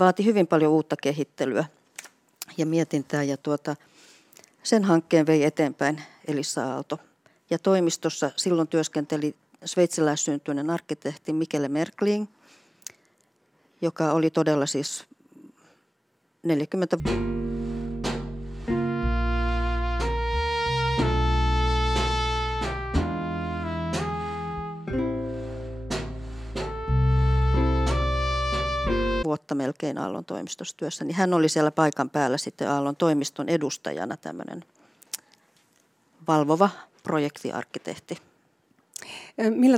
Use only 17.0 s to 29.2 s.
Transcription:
17.05 upright bass G1, hollow-body jazz guitar G3 A#3 F4, brush sweep, snare
18.04 brush sweep, snare, hi-hat pedal
18.68 upright bass F#1, hollow-body jazz guitar A#3 F4
18.72 trumpet F4
19.02 upright bass A#1, brush sweep
19.99 trumpet A#4, brush sweep, snare, hi-hat pedal
20.32 upright bass D2
20.65 upright bass C2
20.97 upright bass B1, hollow-body jazz guitar A3 D4 F4, brush sweep, snare
21.03 trumpet A4
21.95 brush sweep, snare, hi-hat pedal
22.61 trumpet G4, snare
22.93 upright bass E2, hollow-body jazz guitar E3 G#3 D4, brush sweep, snare
22.98 trumpet F4
23.64 trumpet E4
23.93 brush sweep, snare, hi-hat pedal
23.99 trumpet G#4
24.56 muted upright bass stroke
24.88 upright bass A1, hollow-body jazz guitar G3
24.92 hollow-body jazz guitar C4, brush sweep
24.98 hollow-body jazz guitar E4
25.90 brush sweep, snare, hi-hat pedal
26.55 snare
26.60 trumpet A4
26.88 upright bass C2, brush sweep
27.54 hollow-body jazz guitar G3 C4 E4
27.86 brush sweep, snare, hi-hat pedal
27.91 trumpet D5
28.52 snare
28.84 upright bass G1, hollow-body jazz guitar G3 A#3, trumpet C5, brush sweep
28.90 hollow-body jazz guitar F4

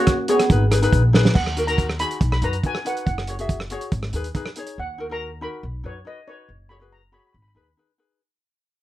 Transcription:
Already playing: steel pan A#3 F#4, ukulele F#4
0.00 ukulele G#4 C#5
0.07 kick, cross-stick, closed hi-hat
0.28 steel pan B3 G#4, ukulele F#4 G#4 C#5, closed hi-hat
0.40 cross-stick, closed hi-hat
0.50 upright bass G#1, ukulele D#4 G#4 B4, kick, closed hi-hat
0.71 ukulele D#4 G#4 B4, cross-stick, closed hi-hat
0.82 ukulele D#4 G#4 B4, closed hi-hat
0.92 upright bass A#1, kick, closed hi-hat
1.13 ukulele D#4 G#4 B4, snare
1.25 snare
1.35 upright bass D#2, steel pan F#5, kick, crash
1.46 cross-stick
1.56 ukulele D#4 F#4 A#4, closed hi-hat
1.67 ukulele D#4 F#4 A#4, steel pan A#5, closed hi-hat
1.78 kick, closed hi-hat
1.90 cross-stick
1.99 ukulele D#4 F#4 G#4, steel pan B5, closed hi-hat
2.11 closed hi-hat
2.21 upright bass B1, kick, closed hi-hat
2.32 steel pan B5, cross-stick
2.42 upright bass F#2, ukulele D#4 F#4 B4, steel pan A#5, closed hi-hat
2.53 closed hi-hat
2.63 ukulele D#4 F#4 B4, steel pan G#5, kick, closed hi-hat
2.75 cross-stick
2.85 ukulele D#4 F#4 B4, steel pan F#5, closed hi-hat
2.97 closed hi-hat
3.06 upright bass F#1, steel pan F#5, kick, closed hi-hat
3.18 cross-stick
3.27 ukulele F#4 G#4 C#5, closed hi-hat
3.39 ukulele F#4 G#4 E5, closed hi-hat
3.49 kick, closed hi-hat
3.60 cross-stick
3.70 ukulele F#4 G#4 C#5, closed hi-hat
3.81 closed hi-hat
3.92 upright bass G#1, kick, closed hi-hat
4.03 cross-stick
4.13 upright bass D#2, ukulele D#4 G#4 B4, closed hi-hat
4.24 closed hi-hat
4.35 ukulele D#4 G#4 B4, kick, closed hi-hat
4.46 cross-stick
4.56 ukulele D#4 G#4 C#5, closed hi-hat
4.67 closed hi-hat
4.78 upright bass D#2, steel pan F#5
4.98 ukulele D#4 F#4 A#4
5.09 ukulele D#4 F#4 A#4, steel pan A#5
5.41 ukulele D#4 F#4 A#4, steel pan B5
5.63 upright bass B1
5.84 upright bass F#2, ukulele D#4 F#4 B4, steel pan C#5
6.05 ukulele D#4 F#4 B4, steel pan D#5
6.27 ukulele D#4 F#4 B4, steel pan C#5
6.49 upright bass F#1
6.69 ukulele F#4 G#4 C#5, steel pan B5
6.80 ukulele F#4 G#4 B4
6.92 steel pan A#5
7.12 ukulele F#4 G#4 C#5, steel pan B5
7.19 steel pan B5
7.27 steel pan B5
7.33 upright bass G#1, steel pan B5
7.42 steel pan B5
7.48 steel pan B5
7.55 upright bass D#2, ukulele D#4 G#4 B4, steel pan B5
7.63 steel pan B5
7.77 ukulele D#4 G#4 B4
7.98 ukulele D#4 G#4 B4

